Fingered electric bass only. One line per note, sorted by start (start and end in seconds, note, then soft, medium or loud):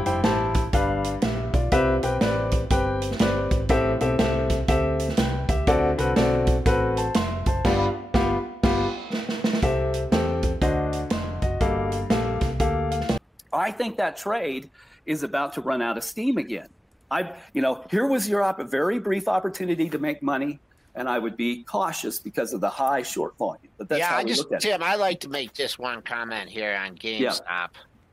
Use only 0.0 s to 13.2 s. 0.06 0.21 F1 medium
0.24 0.66 A1 medium
0.73 1.15 G1 loud
1.23 1.50 A#1 medium
1.54 1.69 B1 medium
1.72 1.99 C2 medium
2.04 2.19 B1 medium
2.22 2.64 A1 medium
2.71 3.13 G1 medium
3.20 3.47 G1 medium
3.51 3.67 G#1 medium
3.69 3.96 A1 loud
4.01 4.17 B1 medium
4.19 4.61 C2 medium
4.68 5.10 D2 medium
5.18 5.45 C2 medium
5.49 5.64 C#2 medium
5.67 5.94 D2 loud
5.99 6.14 C2 medium
6.17 6.59 B1 loud
6.66 7.08 A1 medium
7.16 7.42 F1 medium
7.46 7.62 F#1 medium
7.65 7.86 G1 loud
8.14 8.35 G1 loud
8.64 8.85 G1 medium
9.63 10.05 C2 loud
10.12 10.54 E2 medium
10.61 11.04 D2 medium
11.11 11.38 F1 medium
11.42 11.58 F#1 medium
11.61 12.03 G1 medium
12.10 12.37 A#1 medium
12.42 12.57 C2 medium
12.60 13.02 D2 medium
13.09 13.18 C2 medium